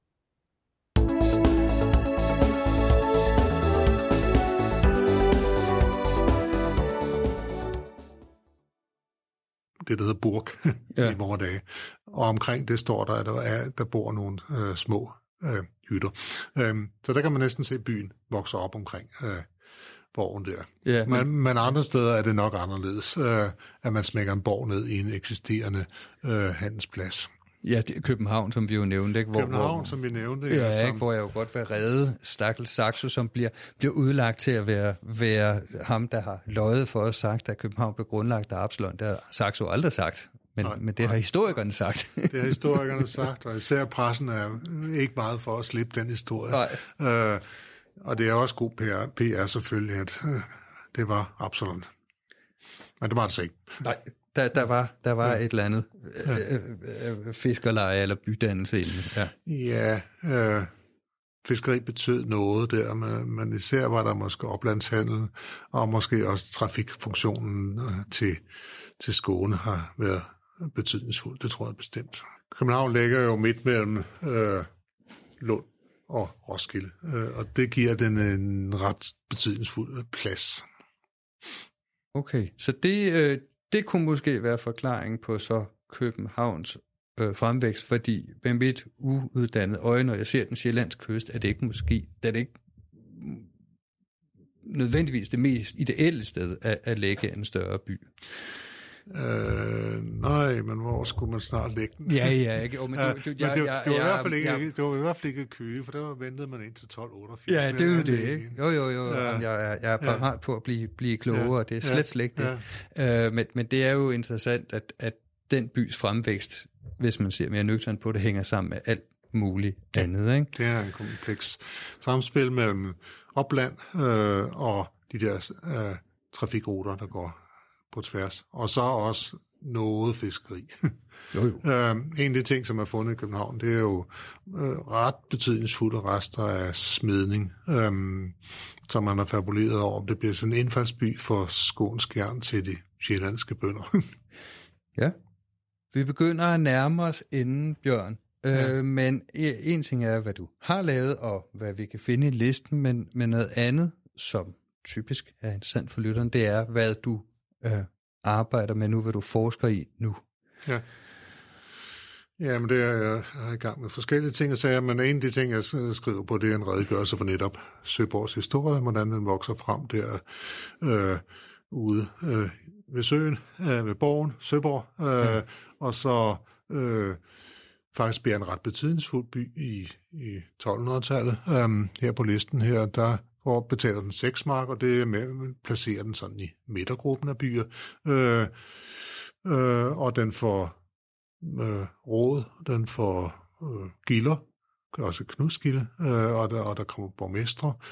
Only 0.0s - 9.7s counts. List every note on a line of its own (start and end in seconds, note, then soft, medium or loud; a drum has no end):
0.96 1.07 A1 loud
0.96 1.01 A3 loud
0.96 1.28 E4 loud
0.96 4.80 C#5 medium
0.96 4.80 E5 medium
0.96 4.80 A5 medium
0.96 4.80 E6 medium
0.96 kick loud
0.96 closed hi-hat loud
1.08 1.15 C#4 medium
1.08 closed hi-hat medium
1.20 1.31 A1 medium
1.20 1.31 E4 medium
1.20 open hi-hat loud
1.33 1.43 A1 medium
1.33 1.65 E4 loud
1.33 1.43 A4 medium
1.33 closed hi-hat medium
1.45 1.55 A1 medium
1.45 1.49 A3 loud
1.45 kick loud
1.45 snare loud
1.45 closed hi-hat medium
1.57 1.67 A1 medium
1.57 1.64 C#4 medium
1.57 closed hi-hat medium
1.69 1.79 A1 medium
1.69 2.01 C#4 loud
1.69 1.79 E4 medium
1.69 open hi-hat medium
1.81 1.91 A1 medium
1.81 1.91 A4 medium
1.81 closed hi-hat medium
1.93 2.04 A1 loud
1.93 1.97 A3 loud
1.93 kick loud
1.93 closed hi-hat loud
2.05 2.12 C#4 medium
2.05 closed hi-hat medium
2.17 2.28 A1 medium
2.17 2.28 E4 medium
2.17 open hi-hat loud
2.29 2.40 A1 medium
2.29 2.80 C#4 loud
2.29 2.40 A4 medium
2.29 closed hi-hat medium
2.42 2.52 A2 loud
2.42 2.46 A3 loud
2.42 kick loud
2.42 snare loud
2.42 closed hi-hat loud
2.53 2.61 C#4 medium
2.53 closed hi-hat medium
2.66 2.76 A1 loud
2.66 2.76 E4 medium
2.66 open hi-hat medium
2.78 2.88 A1 medium
2.78 2.88 A4 medium
2.90 3.00 A1 loud
2.90 2.94 A3 loud
2.90 3.22 A4 loud
2.90 kick loud
2.90 closed hi-hat loud
3.02 3.09 C#4 medium
3.02 closed hi-hat medium
3.14 3.24 A1 medium
3.14 3.24 E4 medium
3.14 open hi-hat loud
3.26 3.37 A1 medium
3.26 3.37 A4 medium
3.26 3.58 A4 loud
3.26 closed hi-hat medium
3.38 3.49 E2 loud
3.38 3.42 A3 loud
3.38 kick loud
3.38 snare loud
3.38 closed hi-hat loud
3.50 3.61 E2 medium
3.50 3.57 C#4 medium
3.50 closed hi-hat medium
3.62 3.73 E2 medium
3.62 3.73 E4 medium
3.62 3.95 G4 loud
3.62 open hi-hat loud
3.74 3.85 E2 medium
3.74 3.85 A4 medium
3.74 closed hi-hat medium
3.86 3.97 A1 loud
3.86 3.91 A3 loud
3.86 kick loud
3.86 closed hi-hat loud
3.98 4.06 C#4 medium
3.98 closed hi-hat medium
4.11 4.21 A1 medium
4.11 4.21 E4 medium
4.11 snare medium
4.11 open hi-hat loud
4.23 4.33 A1 medium
4.23 4.74 F#4 loud
4.23 4.33 A4 medium
4.23 closed hi-hat medium
4.35 4.45 A1 loud
4.35 4.39 A3 loud
4.35 kick loud
4.35 snare loud
4.35 closed hi-hat loud
4.47 4.54 C#4 medium
4.47 closed hi-hat medium
4.59 4.70 A1 loud
4.59 4.70 E4 medium
4.59 open hi-hat loud
4.71 4.82 A1 medium
4.71 4.82 A4 medium
4.83 4.94 G1 loud
4.83 4.88 G3 loud
4.83 6.50 G3 medium
4.83 6.50 B3 medium
4.83 6.50 D4 medium
4.83 5.15 G4 medium
4.83 6.50 B4 medium
4.83 6.75 B4 medium
4.83 8.67 D5 medium
4.83 6.75 B5 medium
4.83 6.75 D6 medium
4.83 kick loud
4.83 closed hi-hat loud
4.95 5.02 B3 medium
4.95 closed hi-hat medium
5.07 5.18 G1 medium
5.07 5.18 D4 medium
5.07 open hi-hat loud
5.20 5.30 G1 medium
5.20 5.52 G4 loud
5.20 5.30 G4 medium
5.20 closed hi-hat medium
5.32 5.43 G1 loud
5.32 5.36 G3 loud
5.32 kick loud
5.32 snare loud
5.32 closed hi-hat loud
5.44 5.54 G1 medium
5.44 5.51 B3 medium
5.44 closed hi-hat medium
5.56 5.66 G1 medium
5.56 5.66 D4 medium
5.56 5.88 F#4 medium
5.56 open hi-hat loud
5.68 5.79 G1 medium
5.68 5.79 G4 medium
5.68 closed hi-hat medium
5.80 5.91 G1 medium
5.80 5.84 G3 loud
5.80 kick loud
5.80 closed hi-hat medium
5.92 5.99 B3 medium
5.92 closed hi-hat medium
6.04 6.15 G1 loud
6.04 6.15 D4 medium
6.04 open hi-hat loud
6.16 6.27 G1 medium
6.16 6.67 E4 loud
6.16 6.27 G4 medium
6.16 closed hi-hat medium
6.28 6.39 G2 loud
6.28 6.33 G3 loud
6.28 kick loud
6.28 snare loud
6.28 closed hi-hat loud
6.41 6.48 B3 medium
6.41 closed hi-hat medium
6.53 6.63 G1 loud
6.53 6.74 G3 medium
6.53 6.74 B3 medium
6.53 6.63 D4 medium
6.53 6.74 D4 medium
6.53 6.74 B4 loud
6.53 open hi-hat medium
6.65 6.75 G1 medium
6.65 6.75 G4 medium
6.77 6.88 D2 loud
6.77 6.81 F#3 loud
6.77 7.71 F#3 loud
6.77 7.71 A3 medium
6.77 7.71 D4 medium
6.77 7.09 A4 loud
6.77 8.69 A4 medium
6.77 7.71 A4 loud
6.77 8.69 F#5 medium
6.77 8.69 D6 medium
6.77 kick loud
6.77 closed hi-hat loud
6.89 6.96 A3 medium
6.89 closed hi-hat medium
7.01 7.12 D2 medium
7.01 7.12 D4 medium
7.01 open hi-hat loud
7.13 7.24 D2 medium
7.13 7.24 F#4 medium
7.13 7.45 A4 loud
7.13 closed hi-hat medium
7.24 7.36 A1 loud
7.24 7.30 F#3 loud
7.24 kick loud
7.24 snare loud
7.24 closed hi-hat loud
7.37 7.48 A1 medium
7.37 7.44 A3 medium
7.37 closed hi-hat soft
7.49 7.60 A1 medium
7.49 7.60 D4 medium
7.49 7.82 F#4 loud
7.49 open hi-hat loud
7.61 7.72 A1 medium
7.61 7.72 F#4 medium
7.61 closed hi-hat medium
7.74 7.84 D2 loud
7.74 7.78 F#3 loud
7.74 8.44 F#3 medium
7.74 8.44 A3 medium
7.74 8.44 D4 medium
7.74 8.44 A4 medium
7.74 kick loud
7.74 closed hi-hat loud
7.86 7.93 A3 medium
7.86 closed hi-hat medium
7.98 8.08 D2 medium
7.98 8.08 D4 medium
7.98 snare medium
7.98 open hi-hat loud
8.10 8.20 D2 medium
8.10 8.61 E4 loud
8.10 8.20 F#4 medium
8.10 closed hi-hat medium
8.22 8.33 D2 loud
8.22 8.26 F#3 loud
8.22 kick loud
8.22 snare loud
8.22 closed hi-hat loud
8.34 8.41 A3 medium
8.34 closed hi-hat medium
8.45 8.57 D2 loud
8.45 8.57 D4 medium
8.45 open hi-hat medium
8.58 8.69 D2 medium
8.58 8.69 F#4 medium
8.58 closed hi-hat medium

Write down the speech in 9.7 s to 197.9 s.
det der hedder Burg ja. i vores dage. Og omkring det står der, at der, er, der bor nogle øh, små øh, hytter. Øh, så der kan man næsten se byen vokse op omkring øh, borgen der. Ja, men... Men, men andre steder er det nok anderledes, øh, at man smækker en borg ned i en eksisterende øh, handelsplads. Ja, det er København, som vi jo nævnte. Ikke? Hvor, København, hvor, som vi nævnte. Ja, ja som... ikke? hvor jeg jo godt vil redde Stakkel Saxo, som bliver, bliver udlagt til at være, være ham, der har løjet for os sagt, at København blev grundlagt af Absalon. Det har Saxo aldrig sagt. Men, nej, men det har historikerne sagt. det har historikerne sagt, og især pressen er ikke meget for at slippe den historie. Nej. Øh, og det er også god PR, PR selvfølgelig, at øh, det var Absalon. Men det var det så ikke. Nej, der, der var, der var ja. et eller andet ja. øh, øh, øh fiskerleje eller bydannelse inden. Ja, ja øh, fiskeri betød noget der, men, men især var der måske oplandshandel, og måske også trafikfunktionen øh, til, til Skåne har været betydningsfuld. Det tror jeg bestemt. København ligger jo midt mellem øh, Lund og Roskilde, øh, og det giver den en ret betydningsfuld plads. Okay, så det, øh, det kunne måske være forklaring på så Københavns øh, fremvækst, fordi med mit uuddannet øje, når jeg ser den sjællandske kyst, er det ikke måske, er det ikke nødvendigvis det mest ideelle sted at, at lægge en større by. Øh, nej, men hvor skulle man snart lægge den? Ja, ja. Ikke? Oh, men, ja, du, du, men jeg, det, jeg, det, var i hvert fald ikke, jeg, det var i hvert fald ikke Køge, for der ventede man ind til 1288. Ja, det er jo det, ikke? Jo, jo, jo. Ja. Ja. Jeg, er, jeg er parat ja. på at blive, blive klogere, Ja. det er slet, Ja. slet ikke det. Ja. Øh, men, men det er jo interessant, at, at den bys fremvækst, hvis man ser mere nøgternt på det, hænger sammen med alt muligt andet, ikke? Det er en kompleks samspil mellem opland øh, og de der øh, trafikruter, der går på tværs. Og så også noget fiskeri. Jo, jo. øh, en af de ting, som er fundet i København, det er jo øh, ret betydningsfulde rester af smedning, øh, som man har fabuleret over. Det bliver sådan en indfaldsby for skånsk jern til de sjællandske bønder. Ja. Vi begynder at nærme os inden, Bjørn. Ja. Øh, men e- en ting er, hvad du har lavet, og hvad vi kan finde i listen, men, men noget andet, som typisk er interessant for lytteren, det er, hvad du øh, arbejder med nu, hvad du forsker i nu. Ja. Ja, men det er jeg er i gang med forskellige ting og sager, men en af de ting, jeg skriver på, det er en redegørelse for netop Søborgs historie, hvordan den vokser frem der øh, ude øh, ved søen, øh, ved borgen, Søborg, øh, ja. og så øh, faktisk bliver en ret betydningsfuld by i, i 1200-tallet. Um, her på listen her, der hvor betaler den 6 mark, og det er med, placerer den sådan i midtergruppen af byer. Øh, øh, og den får øh, råd, den får øh, gilder, også knudsgilde, øh, og, der, og der kommer borgmestre.